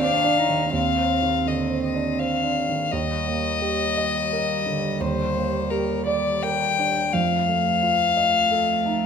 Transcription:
0.00 0.69 D#2 medium
0.00 0.49 D#3 soft
0.00 0.76 C4 medium
0.00 0.24 D4 medium
0.00 0.39 D4 medium
0.00 0.75 C5 medium
0.00 0.72 F5 medium
0.24 0.63 D4 soft
0.37 0.73 D#4 medium
0.49 0.88 D#3 soft
0.73 2.87 D#2 soft
0.73 2.52 C4 medium
0.73 1.49 F5 medium
0.97 1.36 C4 soft
1.22 1.61 D#3 soft
1.46 1.85 D3 soft
1.46 1.83 D#5 medium
1.70 2.09 C5 soft
1.84 2.21 D#5 medium
1.95 2.33 D4 soft
2.19 2.58 C5 soft
2.19 2.93 F5 medium
2.43 2.82 D4 soft
2.68 2.92 D#3 soft
2.91 4.97 D#2 medium
2.91 7.10 G3 medium
2.91 5.02 D#5 medium
3.27 3.83 A#3 soft
3.62 4.18 G4 soft
3.98 4.53 D#5 medium
4.32 4.87 A#4 soft
4.66 5.22 D3 soft
5.00 7.10 D#2 soft
5.00 5.72 C5 medium
5.35 5.92 A#3 soft
5.70 6.30 G4 soft
5.70 6.06 A#4 medium
6.07 6.65 D5 medium
6.07 6.44 D5 medium
6.43 7.00 A#4 soft
6.43 7.14 G5 medium
6.79 7.14 D4 soft
7.13 9.05 F2 medium
7.13 9.05 A3 medium
7.13 9.05 F5 medium
7.48 8.03 A3 soft
7.82 8.37 F4 soft
8.17 8.72 D#5 medium
8.51 9.05 A4 soft
8.86 9.05 D#4 soft

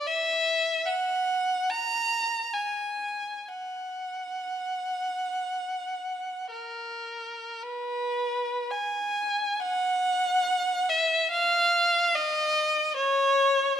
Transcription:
0.07 0.86 E5 medium
0.86 1.71 F#5 medium
1.69 2.54 A#5 medium
2.54 3.48 G#5 medium
3.49 6.52 F#5 soft
6.51 7.60 A#4 soft
7.62 8.71 B4 medium
8.71 9.62 G#5 medium
9.62 10.86 F#5 medium
10.89 11.31 E5 medium
11.31 12.14 F5 medium
12.15 12.96 D#5 medium
12.96 13.76 C#5 medium

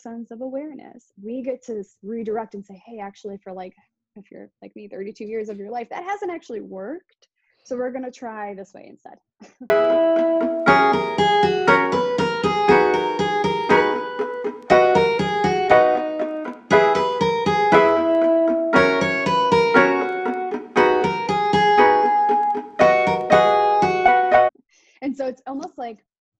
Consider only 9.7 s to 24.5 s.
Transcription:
9.70 9.89 E4 medium
9.70 10.37 E4 medium
9.70 9.90 G#4 medium
9.70 9.89 B4 medium
9.70 9.90 E5 medium
9.90 10.12 E4 soft
9.90 10.11 B4 soft
10.16 10.38 E4 medium
10.16 10.36 B4 medium
10.40 10.62 C#4 medium
10.40 10.61 A#4 soft
10.66 10.92 C#4 medium
10.66 10.92 F#4 medium
10.66 10.93 G#4 medium
10.66 10.90 A#4 medium
10.66 10.92 C#5 medium
10.92 11.13 C#4 soft
10.92 11.12 A#4 soft
10.92 11.18 A#4 medium
11.18 11.43 G#4 medium
11.43 11.68 F#4 medium
11.67 11.93 C#4 medium
11.67 11.93 F#4 medium
11.67 11.93 A#4 medium
11.67 11.74 A#4 medium
11.67 11.93 C#5 medium
11.92 12.14 A#4 soft
11.92 12.18 B4 medium
11.96 12.15 C#4 soft
12.18 12.40 C#4 medium
12.18 12.43 A#4 medium
12.18 12.39 A#4 medium
12.43 12.65 D#4 soft
12.43 12.64 G#4 soft
12.43 12.69 G#4 medium
12.68 13.69 D#4 medium
12.68 12.94 F#4 medium
12.68 13.70 F#4 medium
12.68 13.68 G#4 medium
12.68 13.70 B4 medium
12.94 13.19 A#4 medium
13.19 13.43 G#4 medium
13.44 13.67 A#4 medium
13.69 13.95 D#4 medium
13.69 13.93 F#4 medium
13.69 13.92 G#4 medium
13.69 14.42 B4 medium
13.69 13.95 B4 medium
13.93 14.16 D#4 soft
13.93 14.15 G#4 soft
14.19 14.41 D#4 medium
14.19 14.40 G#4 soft
14.44 14.67 D#4 soft
14.44 14.65 G#4 soft
14.70 14.96 F#4 medium
14.70 14.96 B4 medium
14.70 14.93 D#5 medium
14.70 14.96 F#5 medium
14.95 15.17 F#4 soft
14.95 15.19 A#4 medium
14.95 15.16 D#5 soft
15.19 15.46 G#4 medium
15.44 15.69 F#4 medium
15.69 16.42 D#4 medium
15.69 15.96 F#4 medium
15.69 15.96 B4 medium
15.69 15.94 D#5 medium
15.69 15.96 F#5 medium
15.95 16.18 F#4 soft
15.95 16.17 D#5 soft
16.19 16.42 F#4 medium
16.19 16.41 D#5 medium
16.45 16.68 E4 soft
16.45 16.67 B4 soft
16.70 16.97 E4 medium
16.70 16.94 G#4 medium
16.70 16.98 G#4 medium
16.70 16.95 B4 medium
16.70 16.98 E5 medium
16.95 17.19 E4 soft
16.95 17.20 B4 medium
16.95 17.17 B4 soft
17.21 17.46 A#4 medium
17.46 17.73 G#4 medium
17.72 18.44 E4 medium
17.72 17.97 E4 medium
17.72 17.98 G#4 medium
17.72 17.95 B4 medium
17.72 17.99 E5 medium
17.97 18.19 E4 soft
17.97 18.18 B4 soft
18.21 18.45 E4 medium
18.21 18.43 B4 soft
18.47 18.70 C#4 soft
18.47 18.69 A#4 soft
18.73 19.74 C#4 medium
18.73 19.75 F#4 medium
18.73 19.73 A#4 medium
18.73 19.01 A#4 medium
18.73 19.75 C#5 medium
19.01 19.26 C#5 medium
19.26 19.51 B4 medium
19.52 19.77 A#4 medium
19.74 20.01 C#4 medium
19.74 20.01 F#4 medium
19.74 20.48 F#4 medium
19.74 20.00 A#4 medium
19.74 20.01 C#5 medium
20.01 20.23 C#4 soft
20.01 20.22 A#4 soft
20.25 20.48 C#4 medium
20.25 20.47 A#4 medium
20.51 20.73 D#4 medium
20.51 20.72 G#4 soft
20.76 21.02 D#4 medium
20.76 21.01 F#4 medium
20.76 21.03 F#4 medium
20.76 21.00 G#4 medium
20.76 21.02 B4 medium
21.01 21.24 D#4 soft
21.01 21.22 G#4 soft
21.01 21.27 A#4 medium
21.29 21.52 G#4 medium
21.53 22.50 G#4 medium
21.77 22.04 D#4 medium
21.77 22.03 F#4 medium
21.77 22.02 G#4 medium
21.77 22.04 B4 medium
22.03 22.25 D#4 soft
22.03 22.24 G#4 soft
22.29 22.51 D#4 medium
22.29 22.50 G#4 medium
22.54 22.76 D#4 medium
22.54 22.75 G#4 soft
22.79 23.30 F#4 medium
22.79 23.04 F#4 medium
22.79 23.32 B4 medium
22.79 23.29 D#5 medium
22.79 23.31 F#5 medium
23.07 23.13 A#4 medium
23.30 24.06 F#4 medium
23.30 23.83 G#4 medium
23.30 24.07 B4 medium
23.30 24.06 D#5 medium
23.30 24.04 F#5 medium
23.82 24.49 F#4 medium
24.05 24.32 F#4 soft
24.05 24.31 B4 soft
24.05 24.31 F#5 soft
24.31 24.49 F#4 medium
24.31 24.49 B4 medium
24.31 24.49 D#5 medium
24.31 24.49 F#5 medium

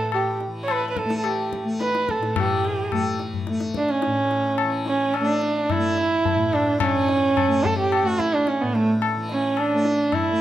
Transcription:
0.00 2.19 A2 medium
0.00 0.48 E3 medium
0.00 1.05 A3 medium
0.00 0.13 A4 medium
0.12 0.39 G4 medium
0.12 tabla na medium
0.40 tabla te medium
0.48 2.34 E3 medium
0.63 0.73 C#5 medium
0.68 0.89 B4 medium
0.68 tabla na medium
0.90 0.98 B4 medium
0.97 1.17 A4 medium
0.97 tabla ke medium
1.05 1.64 A3 medium
1.10 tabla te medium
1.18 1.26 A4 medium
1.24 1.52 G4 medium
1.24 tabla na medium
1.53 tabla ke medium
1.64 2.92 A3 medium
1.81 2.11 B4 medium
1.81 tabla te medium
1.95 tabla te medium
2.09 2.37 A4 medium
2.09 tabla ke medium
2.19 4.06 A2 medium
2.19 tabla te medium
2.35 4.63 E3 medium
2.35 tabla na loud
2.35 tabla ge medium
2.39 3.17 G4 medium
2.65 tabla te medium
2.92 3.49 A3 medium
2.92 tabla na medium
2.92 tabla ge medium
3.19 tabla te medium
3.34 tabla ge medium
3.47 5.20 A3 medium
3.47 tabla te medium
3.60 tabla te medium
3.74 3.92 D4 medium
3.74 tabla ke medium
3.89 4.73 C#4 medium
3.89 tabla te medium
4.02 tabla te medium
4.06 6.34 A2 medium
4.31 tabla te medium
4.58 tabla na medium
4.64 6.90 E3 medium
4.86 5.15 C#4 medium
4.86 tabla te medium
5.14 5.26 C#4 medium
5.14 tabla na medium
5.20 5.76 A3 medium
5.26 5.73 D4 medium
5.41 tabla te medium
5.70 6.55 E4 loud
5.70 tabla na medium
5.70 tabla ge medium
5.76 7.48 A3 medium
5.97 tabla te medium
6.25 tabla tin medium
6.25 tabla ge medium
6.35 8.62 A2 medium
6.53 6.81 D4 medium
6.53 tabla na medium
6.80 7.66 C#4 loud
6.80 tabla na loud
6.80 tabla ge loud
6.91 9.16 E3 medium
7.08 tabla te medium
7.37 tabla na medium
7.37 tabla ge medium
7.48 8.03 A3 medium
7.64 7.78 A4 loud
7.64 tabla ge medium
7.78 8.07 G4 loud
7.92 tabla na medium
8.03 9.74 A3 medium
8.03 8.20 F#4 loud
8.19 8.35 E4 loud
8.19 tabla ke medium
8.33 8.49 D4 loud
8.47 8.63 C#4 medium
8.47 tabla te medium
8.61 10.40 A2 medium
8.61 8.76 B3 medium
8.74 8.88 A3 medium
8.74 tabla te medium
9.02 tabla na medium
9.17 10.40 E3 medium
9.29 9.60 C#4 medium
9.29 tabla te medium
9.57 10.15 D4 medium
9.57 tabla na medium
9.74 10.30 A3 medium
9.85 tabla te medium
10.12 10.40 E4 medium
10.12 tabla na medium
10.12 tabla ge medium
10.30 10.40 A3 medium

